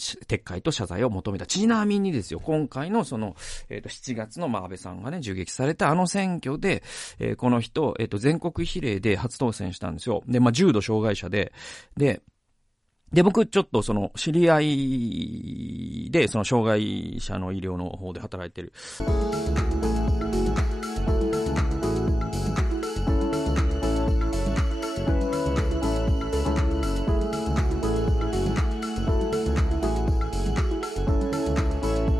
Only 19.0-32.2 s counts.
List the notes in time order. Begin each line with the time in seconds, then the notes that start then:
19.07 F#1 A3 E4 G#4 F#5 G#5 E6 F#6, kick, crash, tambourine
19.21 closed hi-hat, tambourine, high conga
19.32 open hi-hat, tambourine, low conga, high woodblock
19.46 C#2, closed hi-hat, tambourine, low conga
19.57 F#4, kick, clap, tambourine
19.71 E4, closed hi-hat, tambourine
19.82 A1 A3 E4 G#4 A4, open hi-hat, tambourine, high conga
19.96 closed hi-hat, tambourine
20.08 kick, tambourine
20.21 E4, tambourine, high woodblock
20.33 F#1 F#4, open hi-hat, tambourine
20.46 A1, closed hi-hat, tambourine, high conga, low conga
20.57 E4, kick, clap, tambourine
20.71 closed hi-hat, tambourine
20.83 open hi-hat, tambourine, high woodblock
20.96 F#1, closed hi-hat, tambourine
21.07 F#1 A3 E4 F#4 A4, kick, tambourine
21.21 E4, closed hi-hat, tambourine, high conga
21.32 A4, open hi-hat, tambourine, low conga, high woodblock
21.46 C#2, closed hi-hat, tambourine, low conga
21.57 kick, clap, tambourine
21.71 E4, closed hi-hat, tambourine
21.82 A1 A3 E4 F#4 G#4, open hi-hat, tambourine, high conga
21.95 closed hi-hat, tambourine
22.08 E4, kick, tambourine
22.21 tambourine, high woodblock
22.33 F#1, open hi-hat, tambourine
22.46 A1, closed hi-hat, tambourine, high conga, low conga
22.57 F#4, kick, clap, tambourine
22.71 E4, closed hi-hat, tambourine
22.83 A4, open hi-hat, tambourine, high woodblock
22.95 F#1, closed hi-hat, tambourine
23.07 F#1 C#4 E4 A4 C#5 E5 A5, kick, tambourine
23.21 E4, closed hi-hat, tambourine, high conga
23.32 A4, open hi-hat, tambourine, low conga, high woodblock
23.46 C#2, closed hi-hat, tambourine, low conga
23.57 E4, kick, clap, tambourine
23.71 closed hi-hat, tambourine
23.82 A1 C#4 E4 A4, open hi-hat, tambourine, high conga
23.96 closed hi-hat, tambourine
24.08 A4, kick, tambourine
24.21 E4, tambourine, high woodblock
24.33 F#1 E5, open hi-hat, tambourine
24.46 A1, closed hi-hat, tambourine, high conga, low conga
24.57 kick, clap, tambourine
24.71 E4, closed hi-hat, tambourine
24.82 A4, open hi-hat, tambourine, high woodblock
24.96 F#1, closed hi-hat, tambourine
25.07 F#1 C#4 E4 B4 B5, kick, tambourine
25.21 closed hi-hat, tambourine, high conga
25.33 open hi-hat, tambourine, low conga, high woodblock
25.46 C#2, closed hi-hat, tambourine, low conga
25.57 A4, kick, clap, tambourine
25.71 E4, closed hi-hat, tambourine
25.82 A1 C#4 E4 A4 E5, open hi-hat, tambourine, high conga
25.96 closed hi-hat, tambourine
26.08 kick, tambourine
26.21 E4, tambourine, high woodblock
26.32 C#2 A4, open hi-hat, tambourine
26.45 C#2 C#4 E4 A4, closed hi-hat, tambourine, high conga, low conga
26.57 E4, kick, clap, tambourine
26.71 closed hi-hat, tambourine
26.83 F#1, open hi-hat, tambourine, high woodblock
26.96 closed hi-hat, tambourine
27.07 F#1 A3 E4 G#4 F#5 G#5, kick, tambourine
27.21 closed hi-hat, tambourine, high conga
27.33 open hi-hat, tambourine, low conga, high woodblock
27.46 C#2, closed hi-hat, tambourine, low conga
27.57 F#4, kick, clap, tambourine
27.71 E4, closed hi-hat, tambourine
27.82 A1 A3 E4 G#4 A4, open hi-hat, tambourine, high conga
27.96 closed hi-hat, tambourine
28.08 kick, tambourine
28.21 E4, tambourine, high woodblock
28.33 F#1 F#4, open hi-hat, tambourine
28.46 A1, closed hi-hat, tambourine, high conga, low conga
28.57 E4, kick, clap, tambourine
28.71 closed hi-hat, tambourine
28.82 open hi-hat, tambourine, high woodblock
28.96 F#1, closed hi-hat, tambourine
29.07 F#1 A3 E4 F#4 A4 G#5, kick, tambourine
29.21 E4, closed hi-hat, tambourine, high conga
29.32 A4, open hi-hat, tambourine, low conga, high woodblock
29.46 C#2, closed hi-hat, tambourine, low conga
29.57 kick, clap, tambourine
29.71 E4, closed hi-hat, tambourine
29.82 A1 A3 E4 F#4 G#4, open hi-hat, tambourine, high conga
29.96 closed hi-hat, tambourine
30.08 E4, kick, tambourine
30.21 tambourine, high woodblock
30.33 F#1, open hi-hat, tambourine
30.46 A1, closed hi-hat, tambourine, high conga, low conga
30.57 F#4, kick, clap, tambourine
30.71 E4, closed hi-hat, tambourine
30.83 A4, open hi-hat, tambourine, high woodblock
30.96 F#1, closed hi-hat
31.07 F#1 C#4 E4 A4 C#5 E5 E6, kick, tambourine
31.21 E4, closed hi-hat, tambourine, high conga
31.32 A4, open hi-hat, tambourine, low conga, high woodblock
31.46 C#2, closed hi-hat, tambourine, low conga
31.57 E4, kick, clap, tambourine
31.71 closed hi-hat, tambourine
31.82 A1 C#4 E4 A4, open hi-hat, tambourine, high conga
31.96 closed hi-hat, tambourine
32.08 A4, kick, tambourine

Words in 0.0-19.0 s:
撤回と謝罪を求めた。ちなみにですよ、今回のその、えっ、ー、と、7月のまあ安倍さんがね、銃撃されたあの選挙で、えー、この人、えっ、ー、と、全国比例で初当選したんですよ。で、まあ、重度障害者で、で、で、僕、ちょっとその、知り合いで、その、障害者の医療の方で働いてる、